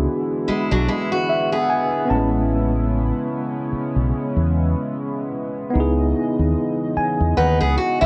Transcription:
Already playing: analog synth pad D3 E3 G#3 B3 E4, tine electric piano B3 D4 F#4 G#4
0.48 steel-string acoustic guitar G#3 E4, muted fingered electric bass stroke
0.71 fingered electric bass B1, steel-string acoustic guitar F#3 D4
0.88 steel-string acoustic guitar G#3 E4
1.12 steel-string acoustic guitar F#4
1.29 tine electric piano E5
1.52 steel-string acoustic guitar B3 G#4, tine electric piano F#5
1.70 tine electric piano G#5
2.05 tine electric piano B3 C#4
2.10 fingered electric bass A1, analog synth pad C#3 G#3 C#4, tine electric piano E4 A5
2.15 tine electric piano G#3
3.72 muted fingered electric bass stroke
3.96 fingered electric bass B1
4.13 muted fingered electric bass stroke
4.36 fingered electric bass E2
5.70 tine electric piano B3 D#4
5.75 fingered electric bass C#2, analog synth pad C#3 E3 D#5, tine electric piano E4
5.80 tine electric piano G#4
6.39 fingered electric bass D#2
6.97 tine electric piano G#5, muted fingered electric bass stroke
7.20 fingered electric bass E2
7.37 fingered electric bass D#2, steel-string acoustic guitar D#4 B4, tine electric piano F#5
7.61 fingered electric bass C#2, steel-string acoustic guitar B3 G#4
7.78 steel-string acoustic guitar F#4
8.01 fingered electric bass B1, steel-string acoustic guitar G#3 E4, tine electric piano E5

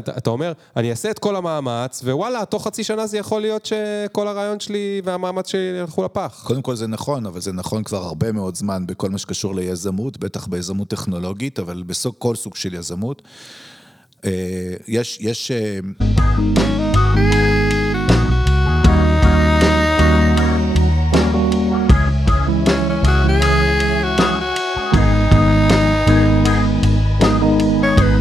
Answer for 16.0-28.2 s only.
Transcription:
Already playing: fingered electric bass G#1, tine electric piano G#3 B3 C#4
16.00 muted clean electric guitar stroke
16.16 clean electric guitar B3 D#4 G#4, kick, ride
16.37 tine electric piano D#3 G#3 B3 D#4, muted clean electric guitar stroke
16.55 muted clean electric guitar stroke, snare, ride
16.60 tenor saxophone C#4
16.79 tenor saxophone D#4
16.92 fingered electric bass G#1, clean electric guitar B3 D#4 G#4, tenor saxophone F#4, ride
17.13 tine electric piano D#3 G#3 B3 D#4, tenor saxophone G#4, muted clean electric guitar stroke
17.30 clean electric guitar B3 D#4 G#4, ride
17.51 muted clean electric guitar stroke
17.69 muted clean electric guitar stroke, ride
17.94 tenor saxophone F#4
18.07 fingered electric bass A#1, clean electric guitar B3 D#4 G#4, snare, ride
18.28 fingered electric bass B1, tenor saxophone F#4, muted clean electric guitar stroke
18.45 fingered electric bass C#2, muted clean electric guitar stroke, ride
18.65 fingered electric bass D#2, clean electric guitar D#4 G#4
18.83 fingered electric bass D#2, clean electric guitar G3 A#3 C#4 F#4, tine electric piano G3 A#3 C#4 F#4, string section C#5 F#5 A#5, kick, ride
18.88 tenor saxophone D#4
19.04 muted clean electric guitar stroke
19.21 fingered electric bass D#2, clean electric guitar G3 A#3 C#4 F#4, tine electric piano G3 A#3 C#4 F#4, kick, ride
19.42 muted clean electric guitar stroke
19.60 muted clean electric guitar stroke, snare, ride
19.97 fingered electric bass D#2, clean electric guitar G3 A#3 C#4 F#4, tine electric piano G3 A#3 C#4 F#4, ride
20.18 muted clean electric guitar stroke
20.35 clean electric guitar G3 A#3 C#4 F#4, ride
20.56 muted clean electric guitar stroke
20.73 fingered electric bass D#2, muted clean electric guitar stroke, ride
21.11 clean electric guitar G3 A#3 C#4 F#4, tine electric piano G3 A#3 C#4 F#4, snare, ride
21.32 tine electric piano G3 A#3 C#4 F#4, muted clean electric guitar stroke
21.50 muted clean electric guitar stroke, ride
21.70 clean electric guitar A#3 C#4 F#4
21.88 fingered electric bass C#2, clean electric guitar E3 G#3 C#4 G#4, string section C#5 E5 G#5, kick, ride
22.08 muted clean electric guitar stroke
22.26 clean electric guitar E3 G#3 C#4 G#4, kick, ride
22.47 tine electric piano E3 G#3 C#4 E4, muted clean electric guitar stroke
22.64 muted clean electric guitar stroke, snare, ride
22.69 tenor saxophone C#4
22.90 tenor saxophone C#4
23.02 fingered electric bass C#2, clean electric guitar E3 G#3 C#4 G#4, ride
23.08 tenor saxophone F#4
23.23 tine electric piano E3 G#3 C#4 E4, muted clean electric guitar stroke
23.29 tenor saxophone G#4
23.40 clean electric guitar E3 G#3 C#4 G#4, ride
23.62 muted clean electric guitar stroke
23.79 muted clean electric guitar stroke, ride
24.04 tenor saxophone F#4
24.16 clean electric guitar E3 G#3 C#4 G#4, snare, ride
24.37 muted clean electric guitar stroke
24.41 tenor saxophone F#4
24.55 muted clean electric guitar stroke, ride
24.75 clean electric guitar G#3 C#4 G#4, muted fingered electric bass stroke
24.92 fingered electric bass G#1, tine electric piano D#3 G#3 B3 D#4, clean electric guitar D#3 B3 D#4 G#4, string section B4 D#5, kick, ride
24.98 tenor saxophone D#4
25.14 muted clean electric guitar stroke
25.30 fingered electric bass G#1, tine electric piano D#3 G#3 B3 D#4, clean electric guitar D#3 B3 D#4 G#4, kick, ride
25.52 muted clean electric guitar stroke
25.69 snare, ride
26.06 fingered electric bass G#1, clean electric guitar D#3 B3 D#4 G#4, tine electric piano D#3 G#3 B3 D#4, ride
26.27 muted clean electric guitar stroke
26.44 clean electric guitar D#3 B3 D#4 G#4, ride
26.65 muted clean electric guitar stroke
26.82 fingered electric bass G#1, muted clean electric guitar stroke, ride
27.19 tine electric piano D#3 G#3 B3 D#4, clean electric guitar D#3 B3 D#4 G#4, snare, ride
27.41 tine electric piano D#3 G#3 B3 D#4, muted clean electric guitar stroke
27.58 muted clean electric guitar stroke, ride
27.78 clean electric guitar B3 D#4 G#4
27.83 tenor saxophone C#5
27.96 fingered electric bass G#1, clean electric guitar D#3 B3 D#4 G#4, string section A#5, kick, ride
28.02 tenor saxophone B4
28.17 muted clean electric guitar stroke

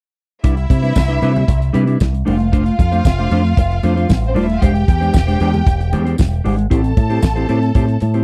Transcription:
0.43 picked electric bass C2, clean electric guitar G3 D4 E4 B4, string section E4 E5, kick, closed hi-hat
0.57 muted clean electric guitar stroke, closed hi-hat
0.70 picked electric bass C3, muted clean electric guitar stroke, kick, closed hi-hat, muted conga
0.82 clean electric guitar G3 D4 E4 B4, closed hi-hat
0.96 picked electric bass C2, kick, snare, tambourine, high conga
1.08 clean electric guitar G3 D4 E4 B4, closed hi-hat
1.22 picked electric bass C3, clean electric guitar G3 D4 E4 B4, closed hi-hat, muted conga
1.34 muted clean electric guitar stroke, closed hi-hat, low conga
1.47 picked electric bass C2, muted clean electric guitar stroke, kick, closed hi-hat, muted conga
1.60 muted clean electric guitar stroke, closed hi-hat
1.73 picked electric bass C3, clean electric guitar G3 D4 E4 B4, closed hi-hat, muted conga
1.86 clean electric guitar G3 D4 E4 B4, closed hi-hat
2.00 picked electric bass C2, kick, snare, tambourine, high conga
2.12 muted clean electric guitar stroke, closed hi-hat
2.25 picked electric bass F1, clean electric guitar A3 D4 F4 C5, string section F4 F5, open hi-hat, high conga
2.39 muted clean electric guitar stroke, closed hi-hat
2.52 clean electric guitar A3 D4 F4 C5, kick, closed hi-hat
2.66 muted clean electric guitar stroke, closed hi-hat
2.78 picked electric bass F2, muted clean electric guitar stroke, kick, closed hi-hat, muted conga
2.92 clean electric guitar A3 D4 F4 C5, closed hi-hat
3.05 picked electric bass F1, kick, snare, tambourine, high conga
3.18 clean electric guitar A3 D4 F4 C5, closed hi-hat
3.31 picked electric bass F2, clean electric guitar A3 D4 F4 C5, closed hi-hat
3.44 muted clean electric guitar stroke, closed hi-hat
3.57 picked electric bass F1, muted clean electric guitar stroke, kick, closed hi-hat, muted conga
3.71 muted clean electric guitar stroke, closed hi-hat
3.83 picked electric bass F2, clean electric guitar A3 D4 F4 C5, closed hi-hat, muted conga
3.96 clean electric guitar A3 D4 F4 C5, closed hi-hat
4.09 picked electric bass A1, muted clean electric guitar stroke, kick, snare, tambourine, high conga
4.22 muted clean electric guitar stroke, closed hi-hat
4.27 string section C4 C5
4.34 picked electric bass D#1, clean electric guitar A3 D4 F4 C5, string section D4 D5, open hi-hat, high conga
4.44 string section E4 E5
4.48 muted clean electric guitar stroke, closed hi-hat
4.53 string section F4 F5
4.60 picked electric bass E1, clean electric guitar G#3 D4 G4 C5, string section G4 G5, kick, closed hi-hat
4.74 muted clean electric guitar stroke, closed hi-hat
4.88 picked electric bass E2, muted clean electric guitar stroke, kick, closed hi-hat, muted conga
5.01 clean electric guitar G#3 D4 G4 C5, closed hi-hat
5.14 picked electric bass E1, kick, snare, tambourine, high conga
5.27 clean electric guitar G#3 D4 G4 C5, closed hi-hat
5.40 picked electric bass E2, clean electric guitar G#3 D4 G4 C5, closed hi-hat
5.53 muted clean electric guitar stroke, closed hi-hat, low conga
5.66 picked electric bass E1, muted clean electric guitar stroke, kick, closed hi-hat, muted conga
5.79 muted clean electric guitar stroke, closed hi-hat
5.93 picked electric bass E2, clean electric guitar G#3 D4 G4 C5, closed hi-hat, muted conga
6.05 clean electric guitar G#3 D4 G4 C5, closed hi-hat
6.18 picked electric bass E1, muted clean electric guitar stroke, kick, snare, tambourine, high conga
6.32 muted clean electric guitar stroke, closed hi-hat
6.44 picked electric bass G#1, clean electric guitar G#3 D4 G4 C5, open hi-hat, high conga
6.58 muted clean electric guitar stroke, closed hi-hat
6.70 picked electric bass A1, clean electric guitar C4 E4 G4 C5, string section A4 A5, kick, closed hi-hat
6.83 muted clean electric guitar stroke, closed hi-hat
6.97 picked electric bass A2, muted clean electric guitar stroke, kick, closed hi-hat, muted conga
7.10 clean electric guitar C4 E4 G4 C5, closed hi-hat
7.22 picked electric bass A1, kick, snare, tambourine, high conga
7.36 clean electric guitar C4 E4 G4 C5, closed hi-hat
7.49 picked electric bass A2, clean electric guitar C4 E4 G4 C5, closed hi-hat, muted conga
7.61 muted clean electric guitar stroke, closed hi-hat
7.75 picked electric bass A2, clean electric guitar C4 E4 G4 C5, kick, closed hi-hat, muted conga
7.88 muted clean electric guitar stroke, closed hi-hat
8.00 picked electric bass A2, muted clean electric guitar stroke, closed hi-hat, muted conga
8.14 clean electric guitar C4 E4 G4 C5, closed hi-hat

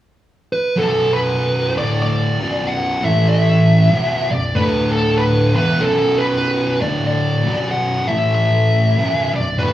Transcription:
0.53 lead electric guitar B4
0.77 distorted electric guitar B1 F#2 B2, lead electric guitar A4
1.14 lead electric guitar B4
1.76 distorted electric guitar D2 A2 D3, lead electric guitar D5
2.03 lead electric guitar D5
2.39 distorted electric guitar B1 F#2 B2
2.67 lead electric guitar F#5
3.03 distorted electric guitar A2 E3 A3, lead electric guitar E5
3.29 lead electric guitar E5
3.91 distorted electric guitar B1 F#2 B2
4.30 distorted electric guitar B1 F#2, lead electric guitar D5
4.55 distorted electric guitar D2 A2 D3, lead electric guitar B4
4.92 lead electric guitar A4
5.18 lead electric guitar B4
5.54 distorted electric guitar E2 B2 E3, lead electric guitar B4
5.81 distorted electric guitar B1 F#2 B2, lead electric guitar A4
6.18 lead electric guitar B4
6.81 distorted electric guitar D2 A2 D3, lead electric guitar D5
7.07 lead electric guitar D5
7.44 distorted electric guitar B1 F#2 B2
7.71 lead electric guitar F#5
8.08 distorted electric guitar A2 E3 A3, lead electric guitar E5
8.35 lead electric guitar E5
8.97 distorted electric guitar B1 F#2 B2
9.33 distorted electric guitar B1 F#2, lead electric guitar D5
9.59 distorted electric guitar D2 A2 D3, lead electric guitar B4

